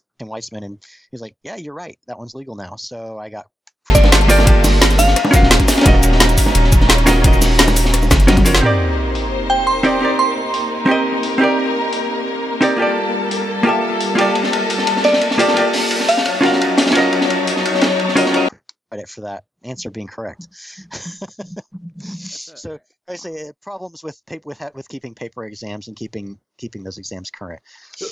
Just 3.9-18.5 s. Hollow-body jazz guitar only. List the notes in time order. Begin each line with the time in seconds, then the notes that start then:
Already playing: A#3 F4 G4 A4 D5
4.28 A#3 F4 G4 A4 D5
4.44 A#3 F4 G4
4.48 A4 D5
5.31 C#4 F4 F#4
5.35 A#4 F5
5.83 C#4 F4 F#4
5.87 A#4 D#5
7.06 C#4 F4 F#4 A#4 D#5
7.22 C#4 F4 F#4
7.26 A#4 D#5
8.27 C#4 F4 F#4 A#4 D#5
8.45 C#4 F4 F#4 A#4 C#5
8.61 C4 D#4 G4
8.65 A#4 D5
9.83 C4 D#4 G4 A#4 D5
9.99 C4 D#4 G4
10.03 A#4 D5
10.86 C4 D#4 G4
10.90 A#4 D#5
11.38 C4 D#4 G4
11.42 A#4 D5
12.61 C4 D#4 G4 A#4 D5
12.77 A#3 F4 G4
12.81 A4 D5
13.63 A#3 F4 G4
13.67 A4 E5
14.15 A#3 F4 G4
14.19 A4 D5
15.38 A#3 F4 G4 A4 D5
15.54 A#3 F4 G4
15.58 A4 D5
16.41 C#4 F4 F#4
16.45 A#4 F5
16.93 C#4 F4 F#4
16.97 A#4 D#5
18.16 C#4 F4 F#4 A#4 D#5
18.31 C#4 F4 F#4
18.35 A#4 D#5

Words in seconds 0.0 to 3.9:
Tim Weissman, and he's like, "Yeah, you're right. That one's legal now." So I got